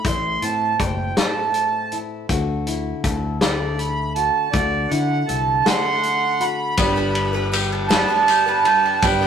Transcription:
Already playing: A3 C4
0.05 A1 A2 E4 C6, kick, closed hi-hat
0.42 A2 C4 A5, closed hi-hat
0.78 F#1 C5 G5, kick, closed hi-hat
1.17 A3 A5, snare, closed hi-hat
1.54 closed hi-hat
1.92 E4, closed hi-hat
2.29 D2 D3 F#4, kick, closed hi-hat
2.67 E4, closed hi-hat
3.04 D2 A4, kick, closed hi-hat
3.41 A3 D5, snare, closed hi-hat
3.78 B5, closed hi-hat
4.14 F#4 A5, closed hi-hat
4.52 D2 D3 F#4 D5, kick, closed hi-hat
4.88 D3 E4 F#5, closed hi-hat
5.26 C2 A4 A5, closed hi-hat
5.65 A3 F#5 C6, snare, closed hi-hat
6.03 closed hi-hat
6.40 F#4 B5, closed hi-hat
6.77 G1 G2 G3 B3 D4 G4 B4 D5, kick, ride, tambourine
6.96 D4 G4 B4, tambourine
7.15 ride
7.33 D4 G4 B4
7.52 G3 D4 G4 B4, ride, tambourine
7.72 D4
7.88 G3 B3 D4 G4 B4 D5 A5, snare, ride
8.08 D4 G4 B4
8.28 G4, ride, tambourine
8.46 D4 G4 B4
8.65 G3 D4 G4 B4, ride
8.86 D4
9.02 G1 G2 G3 B3 D4 G4 B4 D5 G5, kick, ride, tambourine
9.21 D4 G4 B4, tambourine

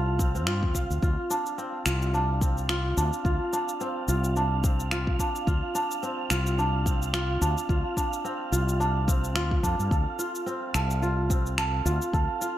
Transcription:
Already playing: C2 C4 F4 A4 F5
0.19 C4, kick, shaker
0.35 C4, shaker
0.47 G2 F4, finger snap, shaker
0.63 kick
0.75 C2 F5, kick, shaker
0.90 D2, shaker
1.02 D2 F4 F5, kick, shaker
1.30 D4, shaker
1.46 shaker
1.58 C4, shaker
1.86 C2 F4, finger snap, shaker
2.02 shaker
2.14 D4, shaker
2.41 C4, kick, shaker
2.58 shaker
2.69 F4, finger snap, shaker
2.97 D2 D4, shaker
3.13 shaker
3.25 D2 F4, kick, shaker
3.53 D4, shaker
3.69 shaker
3.81 C4, shaker
4.08 C2 F4, shaker
4.24 shaker
4.36 D4, shaker
4.64 C4, kick, shaker
4.80 shaker
4.91 F4, finger snap, shaker
5.07 kick
5.19 D4, kick, shaker
5.36 shaker
5.47 D2 F4, kick, shaker
5.75 D4, shaker
5.91 shaker
6.03 C4, shaker
6.30 C2 F4, finger snap, shaker
6.47 shaker
6.58 D4, shaker
6.86 C4, kick, shaker
7.02 shaker
7.13 F4, finger snap, shaker
7.41 D2 D4, shaker
7.58 shaker
7.69 D2 F4, kick, shaker
7.97 D4, kick, shaker
8.13 shaker
8.25 C4, shaker
8.52 C2 F4, shaker
8.69 shaker
8.80 D4, shaker
9.08 C4, kick, shaker
9.24 shaker
9.35 D2 F4, finger snap, shaker
9.51 kick
9.63 F2 D4, kick, shaker
9.79 G2, shaker
9.91 D2 A4, kick, shaker
10.19 F4, shaker
10.35 shaker
10.46 C4, shaker
10.74 C2 A4, finger snap, shaker
10.91 shaker
11.02 F4, shaker
11.30 C4, kick, shaker
11.46 shaker
11.58 A4, finger snap, shaker
11.85 D2 F4, shaker
12.02 shaker
12.13 D2 A4, kick, shaker
12.41 F4, shaker

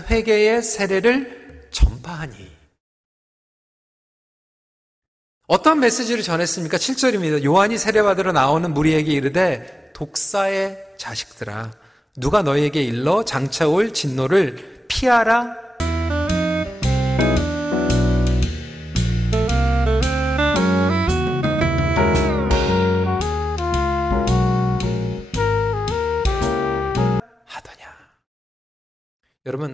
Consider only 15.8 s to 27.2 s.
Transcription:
Already playing: E2 E4
16.10 D4
16.28 F2 D#4, ride
16.65 G3, muted upright bass stroke
16.82 C2 C4, hi-hat pedal, ride
17.18 F#3 B3 D#4 E4 G#4, ride
17.36 E2 D4, ride
17.72 F#3 B3 E4 F#4
17.89 B1, hi-hat pedal, ride
18.26 ride
18.42 D#2, ride
18.95 A#1, hi-hat pedal, ride
19.32 A3, ride
19.48 C2 A#3, ride
19.86 A3
20.01 D2 C4, hi-hat pedal, ride
20.38 D4
20.54 F#2 G#3 C#4 F#4 A#4, ride
20.90 E4
21.07 E2 F#4, hi-hat pedal, mid tom
21.27 mid tom
21.43 D#4, mid tom
21.60 D#2 E4, floor tom
21.78 floor tom
21.96 G#3 C#4 F#4 A#4, floor tom
22.13 C#2, snare, hi-hat pedal
22.50 G#3 C#4 F#4 A#4, kick, crash
22.65 F#2 A#4
23.05 F#4
23.19 D#2 G#4, hi-hat pedal, ride
23.58 F4, ride
23.72 C#2, ride
24.11 G#3 C#4 F#4 A#4, kick
24.27 B1 F#4, hi-hat pedal, ride
24.80 A#1 G#3 C#4 F#4 A#4, ride
25.18 muted upright bass stroke
25.33 G#1 A#4, hi-hat pedal, ride
25.73 G#4
25.88 D#2 A#4, ride
26.25 G4, muted upright bass stroke, kick, ride
26.41 C#2 A#3 C#4 E4 A#4, hi-hat pedal
26.95 B1 G#3 C#4 F#4 G#4 A#4, ride

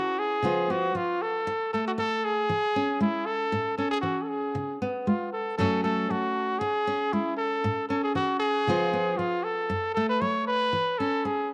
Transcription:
Already playing: E3 C#4 E4 F#4
0.19 G#4
0.42 C#3 F3 B3 F4
0.70 B3 F#4
0.95 F3 F4
1.22 A4
1.47 muted nylon-string guitar stroke
1.73 A3 A4
1.87 F#4
1.98 A4, muted nylon-string guitar stroke
2.25 G#4
2.49 E3
2.76 C#4
3.00 G#3 E4
3.26 A4
3.52 A2
3.77 C#4 A4
3.91 G#4
4.01 E3 F#4
4.22 A4
4.28 G#4
4.55 C#3
4.82 B3
5.07 G#3 F4
5.33 A4
5.58 F#2 F#3 A3 C#4 A4
5.84 A3 A4
6.10 F#3 F#4
6.59 G#4, muted nylon-string guitar stroke
6.87 C#4
7.13 G#3 E4
7.37 A4
7.64 A2
7.89 C#4 A4
8.03 G#4
8.15 E3 F#4
8.39 G#4
8.67 C#3 F3 B3 F4
8.93 B3
9.18 F3 F4
9.44 A4
9.70 F#2
9.94 A3 A4
10.09 B4
10.21 F#3 C#5
10.47 B4
10.73 E3
10.98 C#4 A4
11.25 G#4, muted nylon-string guitar stroke

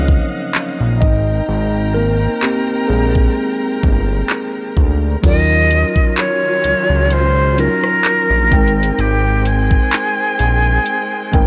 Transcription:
Already playing: C#2 C#3 F3 F#3 C4 C#4 D#4 C5 C#5 D#5 F5 F#5
0.08 kick
0.55 clap
0.81 A#1
1.01 G#1 C4 D#4 A#4 D#5 G5 A#5, kick
1.49 G#1
1.94 A#3 A#4
2.42 A#3 C4 G4, clap
2.88 A#1 G#3 G#4
3.15 kick
3.83 G1, kick
4.30 clap
4.77 D2, kick
5.22 D#2 D#3 F#3 C#4 D#4 F4 A4 D#5, kick, closed hi-hat, crash
5.32 A#4
5.71 closed hi-hat
5.96 kick
6.17 C#5, clap, closed hi-hat
6.64 C#2, closed hi-hat
6.90 C#2
7.11 C5, closed hi-hat
7.57 F#3 C#4 D#4 F4 A#4, closed hi-hat
7.84 cross-stick
8.05 clap, closed hi-hat
8.30 A#1
8.51 G#1 G#3 C4 D#4 A#4 G5, kick, closed hi-hat
8.67 closed hi-hat
8.83 closed hi-hat
8.99 G#1 G4, closed hi-hat
9.45 G#4, closed hi-hat
9.71 kick
9.92 clap, closed hi-hat
10.39 A#1, closed hi-hat
10.86 closed hi-hat
11.32 G1 G#3 C4 D#4 A#4 G5, kick, closed hi-hat

